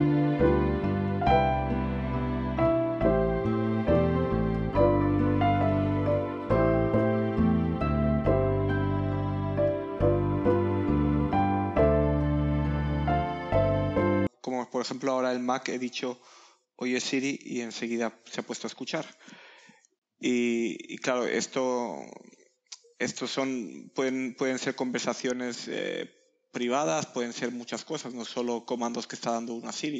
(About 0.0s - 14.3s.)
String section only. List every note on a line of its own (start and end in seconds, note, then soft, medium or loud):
0.00 1.24 D3 medium
0.00 1.23 D4 medium
0.00 1.23 F4 medium
0.00 1.25 A4 medium
0.00 1.25 B4 medium
1.27 2.99 E3 medium
1.27 3.00 G3 medium
1.27 3.00 B3 medium
1.27 3.00 D4 medium
1.27 3.00 E4 medium
3.03 4.74 A3 medium
3.03 4.74 G4 medium
3.03 4.74 C5 medium
4.75 6.48 G3 medium
4.75 6.48 D4 medium
4.75 6.48 F4 medium
4.75 6.47 A4 medium
4.75 6.48 B4 medium
6.50 8.23 A3 medium
6.50 9.97 C4 medium
6.50 8.23 G4 medium
8.25 11.73 G3 medium
8.25 9.98 E4 medium
10.00 11.75 D4 medium
10.00 11.75 F4 medium
10.00 11.75 A4 medium
10.00 11.75 B4 medium
11.76 13.51 D3 medium
11.76 13.50 A3 medium
11.76 14.27 C4 medium
11.76 13.51 D4 medium
11.76 14.27 A4 medium
13.52 14.27 G3 medium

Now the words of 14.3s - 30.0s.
como por ejemplo ahora el Mac he dicho oye Siri y enseguida se ha puesto a escuchar. Y, claro, esto, estos son, pueden, pueden ser conversaciones eh, privadas, pueden ser muchas cosas, no solo comandos que está dando una Siri.